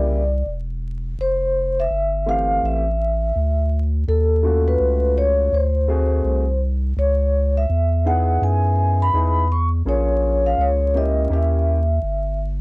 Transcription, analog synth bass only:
0, 0, Header, 1, 2, 480
1, 0, Start_track
1, 0, Tempo, 722892
1, 789, Time_signature, 4, 2, 24, 8
1, 8368, End_track
2, 0, Start_track
2, 0, Title_t, "Analog synth bass"
2, 0, Program_c, 0, 38
2, 0, Note_on_c, 0, 36, 103
2, 285, Note_off_c, 0, 36, 0
2, 308, Note_on_c, 0, 28, 95
2, 765, Note_off_c, 0, 28, 0
2, 789, Note_on_c, 0, 29, 110
2, 1245, Note_off_c, 0, 29, 0
2, 1266, Note_on_c, 0, 31, 85
2, 1724, Note_off_c, 0, 31, 0
2, 1746, Note_on_c, 0, 33, 99
2, 2204, Note_off_c, 0, 33, 0
2, 2230, Note_on_c, 0, 38, 93
2, 2686, Note_off_c, 0, 38, 0
2, 2708, Note_on_c, 0, 39, 111
2, 3165, Note_off_c, 0, 39, 0
2, 3188, Note_on_c, 0, 37, 94
2, 3645, Note_off_c, 0, 37, 0
2, 3667, Note_on_c, 0, 38, 98
2, 4124, Note_off_c, 0, 38, 0
2, 4145, Note_on_c, 0, 36, 96
2, 4603, Note_off_c, 0, 36, 0
2, 4627, Note_on_c, 0, 37, 109
2, 5084, Note_off_c, 0, 37, 0
2, 5110, Note_on_c, 0, 40, 90
2, 5566, Note_off_c, 0, 40, 0
2, 5589, Note_on_c, 0, 42, 90
2, 6045, Note_off_c, 0, 42, 0
2, 6066, Note_on_c, 0, 40, 87
2, 6524, Note_off_c, 0, 40, 0
2, 6543, Note_on_c, 0, 34, 112
2, 7002, Note_off_c, 0, 34, 0
2, 7025, Note_on_c, 0, 37, 92
2, 7483, Note_off_c, 0, 37, 0
2, 7504, Note_on_c, 0, 39, 104
2, 7963, Note_off_c, 0, 39, 0
2, 7985, Note_on_c, 0, 31, 92
2, 8368, Note_off_c, 0, 31, 0
2, 8368, End_track
0, 0, End_of_file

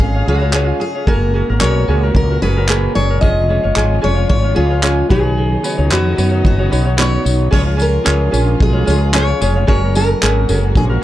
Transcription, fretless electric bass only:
0, 0, Header, 1, 2, 480
1, 0, Start_track
1, 0, Tempo, 538117
1, 954, Time_signature, 4, 2, 24, 8
1, 9841, End_track
2, 0, Start_track
2, 0, Title_t, "Fretless electric bass"
2, 0, Program_c, 0, 35
2, 0, Note_on_c, 0, 32, 84
2, 189, Note_off_c, 0, 32, 0
2, 244, Note_on_c, 0, 37, 88
2, 633, Note_off_c, 0, 37, 0
2, 955, Note_on_c, 0, 30, 95
2, 1260, Note_off_c, 0, 30, 0
2, 1334, Note_on_c, 0, 32, 77
2, 1420, Note_off_c, 0, 32, 0
2, 1443, Note_on_c, 0, 35, 89
2, 1636, Note_off_c, 0, 35, 0
2, 1677, Note_on_c, 0, 37, 82
2, 1873, Note_off_c, 0, 37, 0
2, 1915, Note_on_c, 0, 37, 87
2, 2112, Note_off_c, 0, 37, 0
2, 2160, Note_on_c, 0, 30, 79
2, 2552, Note_off_c, 0, 30, 0
2, 2641, Note_on_c, 0, 30, 77
2, 2836, Note_off_c, 0, 30, 0
2, 2879, Note_on_c, 0, 29, 92
2, 3183, Note_off_c, 0, 29, 0
2, 3252, Note_on_c, 0, 30, 78
2, 3339, Note_off_c, 0, 30, 0
2, 3355, Note_on_c, 0, 32, 79
2, 3552, Note_off_c, 0, 32, 0
2, 3603, Note_on_c, 0, 29, 82
2, 3797, Note_off_c, 0, 29, 0
2, 3835, Note_on_c, 0, 32, 90
2, 4032, Note_off_c, 0, 32, 0
2, 4080, Note_on_c, 0, 37, 93
2, 4472, Note_off_c, 0, 37, 0
2, 4558, Note_on_c, 0, 35, 94
2, 4951, Note_off_c, 0, 35, 0
2, 5159, Note_on_c, 0, 37, 85
2, 5252, Note_off_c, 0, 37, 0
2, 5271, Note_on_c, 0, 41, 80
2, 5470, Note_off_c, 0, 41, 0
2, 5513, Note_on_c, 0, 42, 73
2, 5711, Note_off_c, 0, 42, 0
2, 5751, Note_on_c, 0, 30, 94
2, 5950, Note_off_c, 0, 30, 0
2, 5998, Note_on_c, 0, 35, 91
2, 6390, Note_off_c, 0, 35, 0
2, 6470, Note_on_c, 0, 35, 80
2, 6669, Note_off_c, 0, 35, 0
2, 6716, Note_on_c, 0, 37, 102
2, 7109, Note_off_c, 0, 37, 0
2, 7193, Note_on_c, 0, 37, 81
2, 7391, Note_off_c, 0, 37, 0
2, 7430, Note_on_c, 0, 34, 81
2, 7629, Note_off_c, 0, 34, 0
2, 7677, Note_on_c, 0, 35, 94
2, 7873, Note_off_c, 0, 35, 0
2, 7916, Note_on_c, 0, 37, 88
2, 8309, Note_off_c, 0, 37, 0
2, 8398, Note_on_c, 0, 29, 84
2, 8593, Note_off_c, 0, 29, 0
2, 8638, Note_on_c, 0, 30, 98
2, 9030, Note_off_c, 0, 30, 0
2, 9121, Note_on_c, 0, 32, 78
2, 9314, Note_off_c, 0, 32, 0
2, 9358, Note_on_c, 0, 30, 79
2, 9553, Note_off_c, 0, 30, 0
2, 9596, Note_on_c, 0, 34, 90
2, 9791, Note_off_c, 0, 34, 0
2, 9841, End_track
0, 0, End_of_file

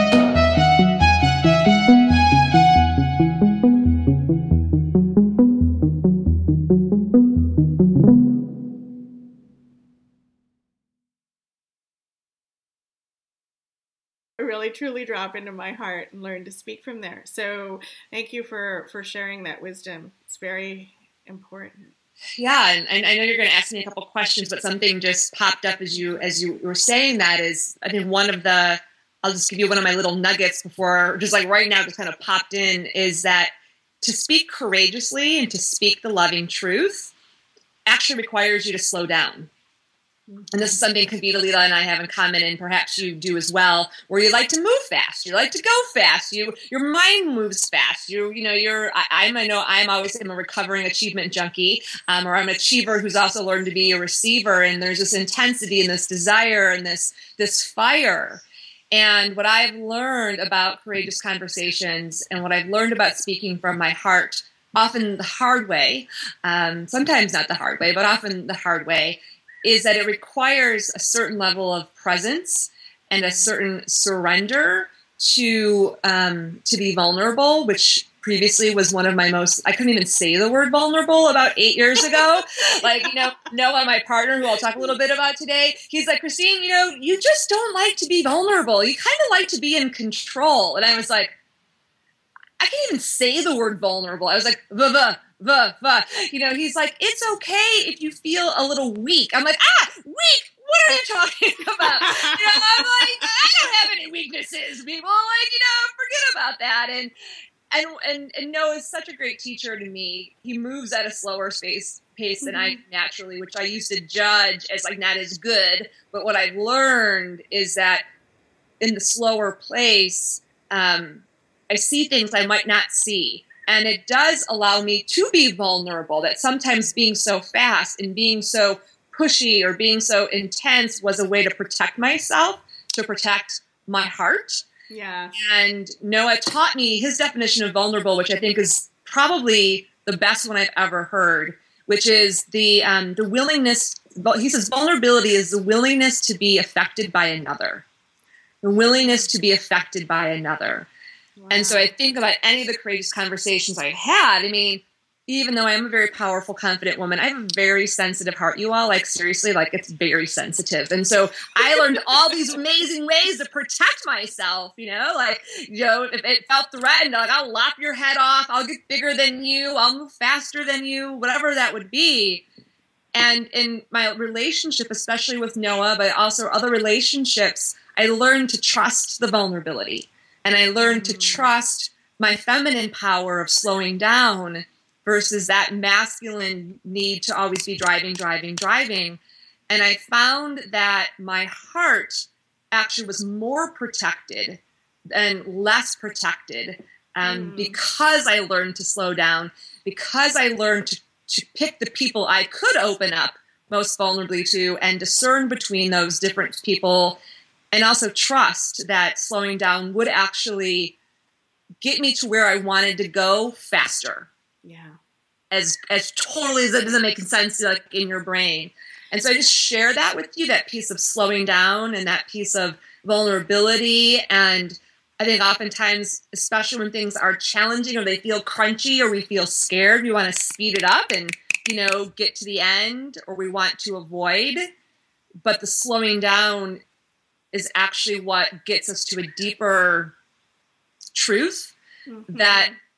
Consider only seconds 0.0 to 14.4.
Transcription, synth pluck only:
0, 0, Header, 1, 2, 480
1, 0, Start_track
1, 0, Key_signature, 4, "major"
1, 0, Tempo, 437956
1, 1101, Time_signature, 4, 2, 24, 8
1, 15769, End_track
2, 0, Start_track
2, 0, Title_t, "Synth pluck"
2, 0, Program_c, 0, 84
2, 0, Note_on_c, 0, 40, 96
2, 0, Note_on_c, 0, 51, 84
2, 0, Note_on_c, 0, 54, 92
2, 0, Note_on_c, 0, 56, 78
2, 142, Note_on_c, 0, 59, 93
2, 370, Note_off_c, 0, 40, 0
2, 383, Note_on_c, 0, 40, 78
2, 609, Note_off_c, 0, 51, 0
2, 623, Note_on_c, 0, 51, 83
2, 850, Note_off_c, 0, 54, 0
2, 863, Note_on_c, 0, 54, 84
2, 1088, Note_off_c, 0, 40, 0
2, 1101, Note_on_c, 0, 40, 92
2, 1102, Note_off_c, 0, 51, 0
2, 1102, Note_off_c, 0, 54, 0
2, 1102, Note_off_c, 0, 56, 0
2, 1102, Note_off_c, 0, 59, 0
2, 1341, Note_on_c, 0, 49, 72
2, 1581, Note_on_c, 0, 52, 85
2, 1821, Note_on_c, 0, 56, 88
2, 2061, Note_on_c, 0, 59, 102
2, 2289, Note_off_c, 0, 40, 0
2, 2302, Note_on_c, 0, 40, 82
2, 2528, Note_off_c, 0, 49, 0
2, 2541, Note_on_c, 0, 49, 83
2, 2768, Note_off_c, 0, 52, 0
2, 2781, Note_on_c, 0, 52, 86
2, 3007, Note_off_c, 0, 40, 0
2, 3021, Note_on_c, 0, 40, 101
2, 3022, Note_off_c, 0, 56, 0
2, 3248, Note_off_c, 0, 49, 0
2, 3261, Note_off_c, 0, 59, 0
2, 3261, Note_on_c, 0, 49, 79
2, 3489, Note_off_c, 0, 52, 0
2, 3502, Note_on_c, 0, 52, 95
2, 3741, Note_on_c, 0, 56, 82
2, 3981, Note_on_c, 0, 59, 99
2, 4207, Note_off_c, 0, 40, 0
2, 4221, Note_on_c, 0, 40, 75
2, 4448, Note_off_c, 0, 49, 0
2, 4461, Note_on_c, 0, 49, 88
2, 4688, Note_off_c, 0, 52, 0
2, 4701, Note_on_c, 0, 52, 82
2, 4929, Note_off_c, 0, 40, 0
2, 4941, Note_off_c, 0, 49, 0
2, 4941, Note_off_c, 0, 52, 0
2, 4941, Note_off_c, 0, 56, 0
2, 4942, Note_off_c, 0, 59, 0
2, 4942, Note_on_c, 0, 40, 103
2, 5182, Note_on_c, 0, 51, 78
2, 5422, Note_on_c, 0, 54, 86
2, 5662, Note_on_c, 0, 56, 83
2, 5902, Note_on_c, 0, 59, 100
2, 6129, Note_off_c, 0, 40, 0
2, 6142, Note_on_c, 0, 40, 80
2, 6369, Note_off_c, 0, 51, 0
2, 6382, Note_on_c, 0, 51, 83
2, 6609, Note_off_c, 0, 54, 0
2, 6622, Note_on_c, 0, 54, 81
2, 6849, Note_off_c, 0, 40, 0
2, 6862, Note_off_c, 0, 56, 0
2, 6862, Note_on_c, 0, 40, 92
2, 7089, Note_off_c, 0, 51, 0
2, 7102, Note_off_c, 0, 59, 0
2, 7102, Note_on_c, 0, 51, 82
2, 7329, Note_off_c, 0, 54, 0
2, 7342, Note_on_c, 0, 54, 90
2, 7581, Note_on_c, 0, 56, 78
2, 7822, Note_on_c, 0, 59, 92
2, 8049, Note_off_c, 0, 40, 0
2, 8062, Note_on_c, 0, 40, 75
2, 8289, Note_off_c, 0, 51, 0
2, 8302, Note_on_c, 0, 51, 83
2, 8528, Note_off_c, 0, 54, 0
2, 8541, Note_on_c, 0, 54, 88
2, 8717, Note_on_c, 0, 49, 84
2, 8761, Note_on_c, 0, 52, 78
2, 8781, Note_off_c, 0, 54, 0
2, 8781, Note_off_c, 0, 56, 0
2, 8782, Note_off_c, 0, 40, 0
2, 8782, Note_off_c, 0, 51, 0
2, 8782, Note_off_c, 0, 59, 0
2, 8805, Note_on_c, 0, 56, 79
2, 8849, Note_on_c, 0, 59, 95
2, 13068, Note_off_c, 0, 49, 0
2, 13111, Note_off_c, 0, 52, 0
2, 13155, Note_off_c, 0, 56, 0
2, 13199, Note_off_c, 0, 59, 0
2, 15769, End_track
0, 0, End_of_file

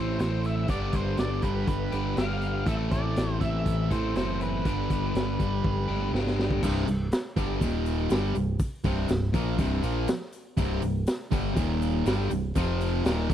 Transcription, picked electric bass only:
0, 0, Header, 1, 2, 480
1, 0, Start_track
1, 0, Key_signature, 0, "major"
1, 0, Tempo, 494234
1, 671, Time_signature, 4, 2, 24, 8
1, 12953, End_track
2, 0, Start_track
2, 0, Title_t, "Picked electric bass"
2, 0, Program_c, 0, 34
2, 0, Note_on_c, 0, 33, 70
2, 170, Note_off_c, 0, 33, 0
2, 185, Note_on_c, 0, 33, 86
2, 634, Note_off_c, 0, 33, 0
2, 667, Note_on_c, 0, 31, 82
2, 892, Note_off_c, 0, 31, 0
2, 906, Note_on_c, 0, 31, 89
2, 1132, Note_off_c, 0, 31, 0
2, 1146, Note_on_c, 0, 31, 86
2, 1372, Note_off_c, 0, 31, 0
2, 1385, Note_on_c, 0, 31, 80
2, 1611, Note_off_c, 0, 31, 0
2, 1624, Note_on_c, 0, 31, 78
2, 1851, Note_off_c, 0, 31, 0
2, 1868, Note_on_c, 0, 31, 82
2, 2093, Note_off_c, 0, 31, 0
2, 2111, Note_on_c, 0, 31, 91
2, 2558, Note_off_c, 0, 31, 0
2, 2588, Note_on_c, 0, 33, 83
2, 2814, Note_off_c, 0, 33, 0
2, 2829, Note_on_c, 0, 33, 80
2, 3055, Note_off_c, 0, 33, 0
2, 3078, Note_on_c, 0, 33, 84
2, 3300, Note_off_c, 0, 33, 0
2, 3311, Note_on_c, 0, 33, 82
2, 3536, Note_off_c, 0, 33, 0
2, 3551, Note_on_c, 0, 33, 86
2, 3776, Note_off_c, 0, 33, 0
2, 3794, Note_on_c, 0, 33, 84
2, 4018, Note_off_c, 0, 33, 0
2, 4044, Note_on_c, 0, 30, 89
2, 4486, Note_off_c, 0, 30, 0
2, 4518, Note_on_c, 0, 31, 83
2, 4740, Note_off_c, 0, 31, 0
2, 4759, Note_on_c, 0, 31, 86
2, 4981, Note_off_c, 0, 31, 0
2, 4999, Note_on_c, 0, 31, 83
2, 5221, Note_off_c, 0, 31, 0
2, 5240, Note_on_c, 0, 31, 77
2, 5461, Note_off_c, 0, 31, 0
2, 5479, Note_on_c, 0, 31, 84
2, 5701, Note_off_c, 0, 31, 0
2, 5720, Note_on_c, 0, 31, 75
2, 5941, Note_off_c, 0, 31, 0
2, 5952, Note_on_c, 0, 31, 83
2, 6399, Note_off_c, 0, 31, 0
2, 6437, Note_on_c, 0, 24, 90
2, 6660, Note_off_c, 0, 24, 0
2, 6679, Note_on_c, 0, 24, 77
2, 6901, Note_off_c, 0, 24, 0
2, 7151, Note_on_c, 0, 31, 91
2, 7376, Note_off_c, 0, 31, 0
2, 7395, Note_on_c, 0, 27, 101
2, 7840, Note_off_c, 0, 27, 0
2, 7871, Note_on_c, 0, 31, 94
2, 8096, Note_off_c, 0, 31, 0
2, 8108, Note_on_c, 0, 24, 79
2, 8333, Note_off_c, 0, 24, 0
2, 8587, Note_on_c, 0, 24, 94
2, 8812, Note_off_c, 0, 24, 0
2, 8823, Note_on_c, 0, 24, 83
2, 9050, Note_off_c, 0, 24, 0
2, 9070, Note_on_c, 0, 34, 90
2, 9294, Note_off_c, 0, 34, 0
2, 9313, Note_on_c, 0, 24, 93
2, 9535, Note_off_c, 0, 24, 0
2, 9545, Note_on_c, 0, 34, 89
2, 9771, Note_off_c, 0, 34, 0
2, 10266, Note_on_c, 0, 24, 90
2, 10491, Note_off_c, 0, 24, 0
2, 10510, Note_on_c, 0, 24, 87
2, 10733, Note_off_c, 0, 24, 0
2, 10994, Note_on_c, 0, 31, 85
2, 11215, Note_off_c, 0, 31, 0
2, 11232, Note_on_c, 0, 27, 98
2, 11677, Note_off_c, 0, 27, 0
2, 11711, Note_on_c, 0, 31, 91
2, 11934, Note_off_c, 0, 31, 0
2, 11951, Note_on_c, 0, 24, 73
2, 12173, Note_off_c, 0, 24, 0
2, 12193, Note_on_c, 0, 29, 85
2, 12638, Note_off_c, 0, 29, 0
2, 12670, Note_on_c, 0, 27, 90
2, 12893, Note_off_c, 0, 27, 0
2, 12914, Note_on_c, 0, 30, 89
2, 12953, Note_off_c, 0, 30, 0
2, 12953, End_track
0, 0, End_of_file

